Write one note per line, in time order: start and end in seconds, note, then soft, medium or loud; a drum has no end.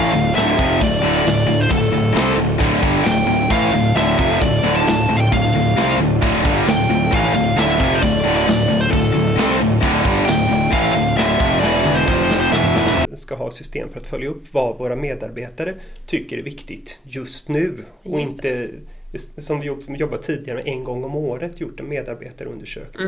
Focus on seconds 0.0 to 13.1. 0.00 0.12 A1 loud
0.00 0.11 A2 medium
0.00 11.58 D3 medium
0.00 0.12 E3 medium
0.00 11.58 F3 medium
0.00 0.12 A3 loud
0.00 11.58 A3 medium
0.00 11.58 F4 medium
0.00 11.59 A4 medium
0.00 0.32 F5 loud
0.12 0.34 D1 medium
0.12 0.30 D2 medium
0.12 0.30 A2 medium
0.35 0.57 D1 medium
0.35 0.56 D2 medium
0.35 0.57 A2 loud
0.35 0.57 D3 loud
0.35 0.81 E5 medium
0.35 snare loud
0.35 crash medium
0.56 0.79 F1 medium
0.56 0.78 F2 loud
0.56 0.79 C3 loud
0.56 0.79 F3 medium
0.56 kick loud
0.79 1.02 D1 medium
0.79 0.97 D2 medium
0.79 0.97 A2 medium
0.79 kick medium
0.79 crash medium
0.83 1.15 D5 loud
1.02 1.24 D1 loud
1.02 1.24 D2 medium
1.02 1.24 A2 loud
1.02 1.24 D3 loud
1.17 1.61 D5 medium
1.25 1.46 D1 medium
1.25 1.43 D2 medium
1.25 1.43 A2 medium
1.25 snare loud
1.25 crash medium
1.46 1.68 D1 medium
1.46 1.65 D2 medium
1.46 1.65 A2 medium
1.60 1.71 C5 medium
1.69 1.91 D1 medium
1.69 1.87 D2 medium
1.69 1.88 A2 medium
1.69 2.34 A4 medium
1.69 kick medium
1.69 crash medium
1.92 2.14 D1 medium
1.92 2.10 D2 medium
1.92 2.10 A2 medium
2.13 2.36 C2 medium
2.13 2.35 C3 medium
2.13 2.36 G3 loud
2.13 2.36 C4 loud
2.13 crash medium
2.17 snare loud
2.36 2.58 D1 medium
2.36 2.55 D2 medium
2.36 2.55 A2 medium
2.58 2.81 D1 loud
2.58 2.81 D2 loud
2.58 2.81 A2 loud
2.58 2.81 D3 loud
2.58 kick loud
2.58 crash medium
2.82 3.03 G1 medium
2.82 3.04 G2 loud
2.82 3.04 D3 loud
2.82 3.04 G3 loud
2.82 kick loud
3.04 3.26 D1 medium
3.04 3.23 D2 medium
3.04 3.23 A2 medium
3.04 3.51 G5 medium
3.04 snare loud
3.04 crash medium
3.27 3.48 D1 medium
3.27 3.45 D2 medium
3.27 3.45 A2 medium
3.50 3.70 A1 loud
3.50 3.72 A2 medium
3.50 3.72 E3 medium
3.50 3.72 A3 loud
3.50 3.96 F5 medium
3.50 kick loud
3.50 crash medium
3.71 3.93 D1 medium
3.71 3.91 D2 medium
3.71 3.91 A2 medium
3.94 4.16 D1 medium
3.94 4.17 D2 loud
3.94 4.18 A2 loud
3.94 4.18 D3 loud
3.94 4.38 E5 medium
3.94 snare loud
3.94 crash medium
4.18 4.39 F1 loud
4.18 4.40 F2 medium
4.18 4.40 C3 medium
4.18 4.40 F3 loud
4.18 kick medium
4.41 4.62 D1 medium
4.41 4.59 D2 medium
4.41 4.59 A2 medium
4.41 4.73 D5 loud
4.41 kick medium
4.41 crash medium
4.63 4.84 D1 loud
4.63 4.85 D2 medium
4.63 4.85 A2 loud
4.63 4.86 D3 loud
4.76 5.19 A5 loud
4.85 5.06 D1 medium
4.85 5.04 D2 medium
4.85 5.04 A2 medium
4.85 snare loud
4.85 crash medium
5.08 5.29 D1 medium
5.08 5.26 D2 medium
5.08 5.27 A2 medium
5.17 5.19 F5 medium
5.17 5.31 G5 medium
5.32 5.52 D1 medium
5.32 5.49 D2 medium
5.32 5.50 A2 medium
5.32 5.95 F5 medium
5.32 kick medium
5.32 crash medium
5.53 5.74 D1 medium
5.53 5.72 D2 medium
5.53 5.72 A2 medium
5.75 5.96 C2 medium
5.75 5.98 C3 loud
5.75 5.98 G3 medium
5.75 5.99 C4 loud
5.75 snare loud
5.75 crash medium
5.98 6.19 D1 medium
5.98 6.17 D2 medium
5.98 6.17 A2 medium
6.22 6.43 D1 loud
6.22 6.43 D2 loud
6.22 6.44 A2 loud
6.22 6.44 D3 loud
6.22 kick loud
6.22 crash medium
6.44 6.66 G1 loud
6.44 6.66 G2 medium
6.44 6.66 D3 loud
6.44 6.66 G3 loud
6.44 kick loud
6.66 6.87 D1 medium
6.66 6.85 D2 medium
6.66 6.85 A2 medium
6.66 7.10 G5 loud
6.66 snare loud
6.66 crash medium
6.89 7.10 D1 medium
6.89 7.08 D2 medium
6.89 7.07 A2 medium
7.11 7.33 A1 loud
7.11 7.33 A2 medium
7.11 7.33 E3 loud
7.11 7.34 A3 medium
7.11 7.59 F5 loud
7.11 kick loud
7.11 crash medium
7.33 7.55 D1 medium
7.33 7.52 D2 medium
7.33 7.52 A2 medium
7.57 7.78 D1 loud
7.57 7.78 D2 medium
7.57 7.79 A2 loud
7.57 7.79 D3 medium
7.57 7.98 E5 loud
7.57 snare loud
7.57 crash medium
7.79 8.01 F1 medium
7.79 8.01 F2 medium
7.79 8.01 C3 loud
7.79 8.01 F3 medium
7.79 kick loud
7.95 8.02 C5 medium
8.02 8.23 D1 medium
8.02 8.20 D2 medium
8.02 8.20 A2 medium
8.02 8.35 D5 loud
8.02 kick loud
8.02 crash medium
8.24 8.46 D1 loud
8.24 8.45 D2 loud
8.24 8.45 A2 loud
8.24 8.46 D3 loud
8.37 8.78 D5 medium
8.46 8.68 D1 medium
8.46 8.64 D2 medium
8.46 8.65 A2 medium
8.46 snare loud
8.46 crash medium
8.68 8.91 D1 medium
8.68 8.87 D2 medium
8.68 8.87 A2 medium
8.81 8.91 C5 medium
8.90 9.13 D1 loud
8.90 9.09 D2 medium
8.90 9.09 A2 medium
8.90 9.55 A4 medium
8.90 kick medium
8.90 crash medium
9.12 9.36 D1 medium
9.12 9.31 D2 medium
9.12 9.32 A2 medium
9.36 9.58 C2 medium
9.36 9.57 C3 medium
9.36 9.57 G3 loud
9.36 9.59 C4 loud
9.36 snare loud
9.36 crash medium
9.57 9.81 D1 medium
9.57 9.76 D2 medium
9.57 9.76 A2 medium
9.81 10.03 D1 loud
9.81 10.03 D2 medium
9.81 10.04 A2 loud
9.81 10.03 D3 loud
9.81 kick loud
9.81 crash medium
10.03 10.26 G1 loud
10.03 10.25 G2 medium
10.03 10.26 D3 loud
10.03 10.26 G3 loud
10.03 kick loud
10.25 10.48 D1 medium
10.25 10.44 D2 medium
10.25 10.45 A2 medium
10.25 10.72 G5 loud
10.25 snare loud
10.25 crash medium
10.49 10.70 D1 medium
10.49 10.67 D2 medium
10.49 10.67 A2 medium
10.70 10.93 A1 loud
10.70 10.93 A2 medium
10.70 10.93 E3 loud
10.70 10.94 A3 loud
10.70 11.14 F5 loud
10.70 kick loud
10.70 crash medium
10.93 11.15 D1 medium
10.93 11.12 D2 medium
10.93 11.12 A2 medium
11.16 11.38 D1 medium
11.16 11.38 D2 loud
11.16 11.39 A2 loud
11.16 11.39 D3 loud
11.16 11.59 E5 loud
11.16 snare loud
11.16 crash medium
11.39 11.61 F1 medium
11.39 11.61 F2 loud
11.39 11.62 C3 medium
11.39 11.63 F3 loud
11.39 kick loud
11.60 12.04 E1 loud
11.60 12.06 E2 loud
11.60 12.06 B2 loud
11.60 12.07 B2 medium
11.60 12.06 E3 loud
11.60 11.95 D5 medium
11.60 12.07 E5 medium
11.60 snare medium
11.64 12.07 E3 medium
11.64 12.07 B3 medium
11.64 12.07 E4 medium
11.86 high tom medium
11.95 12.39 C5 medium
12.06 12.49 F1 loud
12.06 12.51 F2 loud
12.06 12.51 C3 loud
12.06 12.51 F3 loud
12.06 12.52 F3 medium
12.06 12.52 C4 medium
12.06 12.52 F4 medium
12.06 kick medium
12.31 snare medium
12.40 12.52 C5 medium
12.51 12.93 E1 loud
12.51 12.95 E2 medium
12.51 12.96 B2 medium
12.51 12.95 B2 loud
12.51 12.96 E3 medium
12.51 12.96 E3 loud
12.51 12.96 B3 medium
12.51 12.95 E4 medium
12.51 12.96 E5 medium
12.51 13.05 E5 medium
12.51 snare medium
12.64 mid tom medium
12.76 snare medium
12.87 snare medium
12.95 13.05 F1 loud
12.95 13.05 F2 medium
12.95 13.05 C3 medium
12.95 13.05 F3 loud
12.95 13.05 F3 medium
12.95 13.05 C4 medium
12.95 13.05 F4 medium
12.95 floor tom loud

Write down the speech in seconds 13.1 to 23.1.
ska ha system för att följa upp vad våra medarbetare tycker är viktigt just nu och Just inte som vi jobbat tidigare en gång om året gjort en medarbetarundersökning.